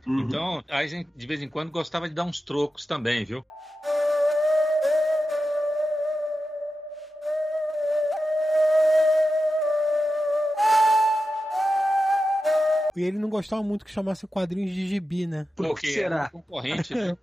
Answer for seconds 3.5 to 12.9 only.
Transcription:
3.85 D5
4.32 D#5
4.82 D5
4.93 D#5
5.29 D5
7.23 D#5
7.71 D5 D#5
8.13 G5
8.17 D#5
9.62 D5
10.56 A5
11.52 G5
12.44 D#5

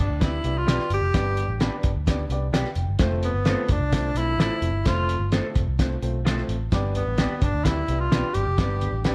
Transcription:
0.00 D4
0.09 D2
0.20 B3 D4 E4 G4 D5, kick, snare, closed hi-hat
0.44 C2 B3 D4 G4 D5, closed hi-hat
0.58 F4
0.67 B1 B3 D4 G4 B4 D5, snare, closed hi-hat
0.79 snare
0.90 G1 G4, closed hi-hat
1.02 F1
1.14 G1 G2 B3 D4 G4 D5, kick, snare, closed hi-hat
1.37 closed hi-hat
1.48 A1
1.60 B3 D4 G4 B4 D5, snare, closed hi-hat
1.83 G1, kick, closed hi-hat
1.95 D2
2.07 B3 D4 G4 D5, kick, snare, closed hi-hat
2.30 C2 B3 D4 G4 D5, closed hi-hat
2.53 B1 D4 G4 B4 F5, snare, closed hi-hat
2.65 snare
2.75 F1 G5, closed hi-hat
2.88 G1
2.99 A3 C4 F4 C5, kick, snare, closed hi-hat
3.23 B3, closed hi-hat
3.34 G1
3.45 A3 C4 F4 A4 C5, snare, closed hi-hat
3.69 F1 D4, kick, closed hi-hat
3.80 C2
3.93 A3 C4 F4 C5, kick, snare, closed hi-hat
4.15 B1 A3 C4 E4 F4 C5, closed hi-hat
4.38 A1 A3 C4 E4 F4 A4 C5, snare, closed hi-hat
4.62 F1, closed hi-hat
4.73 G1
4.85 F1 A3 C4 F4 C5, kick, snare, closed hi-hat
5.09 closed hi-hat
5.20 G1
5.32 A3 C4 F4 A4 C5, snare, closed hi-hat
5.55 F1, kick, closed hi-hat
5.67 C2
5.79 A3 C4 F4 C5, kick, snare, closed hi-hat
6.02 B1 A3 C4 F4 C5, closed hi-hat
6.25 A3 C4 F4 A4 C5, snare, closed hi-hat
6.38 snare
6.49 A1, closed hi-hat
6.72 G1 G2 B3 D4 G4 D5, kick, snare, closed hi-hat, low conga
6.95 B3, closed hi-hat, muted conga, high conga
7.07 A1
7.18 B3 D4 G4 B4 D5, snare, closed hi-hat, high conga
7.42 G1 D4, kick, closed hi-hat, muted conga
7.53 D2
7.64 B3 D4 E4 G4 D5, kick, snare, closed hi-hat, low conga
7.88 C2 B3 D4 G4 D5, closed hi-hat
8.00 F4
8.12 B1 B3 D4 G4 B4 D5, snare, closed hi-hat, muted conga, high conga
8.34 G1 G4, closed hi-hat, low conga
8.47 F1
8.58 G1 G2 B3 D4 G4 D5, kick, snare, closed hi-hat, muted conga, low conga
8.81 closed hi-hat, muted conga, high conga
8.93 A1
9.04 B3 D4 G4 B4 D5, snare, closed hi-hat, muted conga, high conga

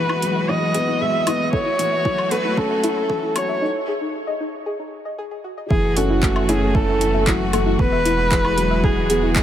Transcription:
Already playing: E1 E3 G#3 E4 F#4 B4
0.09 E4, low woodblock
0.22 F#3, closed hi-hat
0.35 E5
0.49 E3 E4 D#5
0.74 B3 G#4, closed hi-hat
0.88 E4
1.01 G#3 E5
1.14 E5
1.27 B3 E4 D#5, closed hi-hat, low woodblock
1.53 F#1 A3 E4 F#4 A4 C#5, kick
1.66 E4
1.79 E3, closed hi-hat
1.92 E5
2.05 F#3 E4, kick
2.18 low woodblock
2.31 A3 A4 B4, closed hi-hat
2.44 E4
2.57 C#4 A4, kick
2.70 E5
2.83 E4, closed hi-hat
3.10 E3 A4, kick
3.23 E4
3.36 F#3 C#5, closed hi-hat, low woodblock
3.49 E5
3.62 D#4
3.88 G#4
4.01 D#4
4.27 D#5
4.40 D#4
4.66 G#4
4.79 D#4
5.05 D#5
5.18 G#4
5.31 G#4
5.44 F#4
5.58 D#5
5.70 F#1 E3 A3 E4 F#4 G#4, kick
5.96 C#4 F#4 A4, closed hi-hat
6.10 E4
6.23 A3, kick, clap
6.36 E5, low woodblock
6.49 C#4 E4 G#4, closed hi-hat
6.75 E4 A4, kick
6.88 E4
7.01 E3, closed hi-hat
7.14 E5
7.27 F#3 E4 F#4, kick, clap
7.53 A3 A4, closed hi-hat, low woodblock
7.66 E4
7.79 E1 E3 G#3 B3 B4, kick
7.92 E5
8.05 E4, closed hi-hat
8.31 E3 G#4, kick, clap
8.45 E4, low woodblock
8.58 F#3, closed hi-hat
8.71 E5
8.84 E3 E4 G#4, kick
9.10 B3 G#4, closed hi-hat
9.23 E4
9.36 G#3, kick, clap

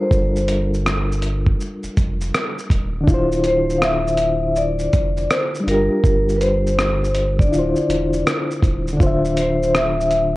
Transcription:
Already playing: G3 D4 F4 A4 A#4
0.00 C5
0.11 G1, kick, shaker
0.36 shaker
0.48 closed hi-hat, shaker
0.74 shaker
0.86 cross-stick, shaker
1.12 shaker
1.22 closed hi-hat, shaker
1.46 kick
1.60 shaker
1.84 F1, shaker
1.97 F1, kick, closed hi-hat, shaker
2.21 shaker
2.35 cross-stick, shaker
2.59 shaker
2.70 D#1, kick, closed hi-hat, shaker
3.00 D3 D4
3.07 D1 E4 F4, kick, shaker
3.14 C5
3.32 shaker
3.44 C5, closed hi-hat, shaker
3.70 shaker
3.78 F5
3.82 E5, cross-stick, shaker
4.08 shaker
4.18 closed hi-hat, shaker
4.56 D5, shaker
4.79 shaker
4.93 F1, kick, closed hi-hat, shaker
5.17 shaker
5.31 C5, cross-stick, shaker
5.55 shaker
5.60 G3 D4
5.67 G1 F4 G4 A#4, closed hi-hat, shaker
5.74 A#4
6.04 G1, kick, shaker
6.29 shaker
6.37 B4
6.41 C5, closed hi-hat, shaker
6.67 shaker
6.79 cross-stick, shaker
7.04 shaker
7.14 closed hi-hat, shaker
7.39 D5, kick, shaker
7.45 D3 D4
7.52 D1 E4 F4, shaker
7.58 C5
7.76 E1, shaker
7.89 E1, closed hi-hat, shaker
8.14 shaker
8.27 cross-stick, shaker
8.51 shaker
8.63 D#1, kick, closed hi-hat, shaker
8.88 shaker
8.93 D3 D4
9.00 D1 F4 C5, kick, shaker
9.06 E5
9.25 shaker
9.37 C5, closed hi-hat, shaker
9.63 shaker
9.75 E5, cross-stick, shaker
10.01 shaker
10.11 closed hi-hat, shaker

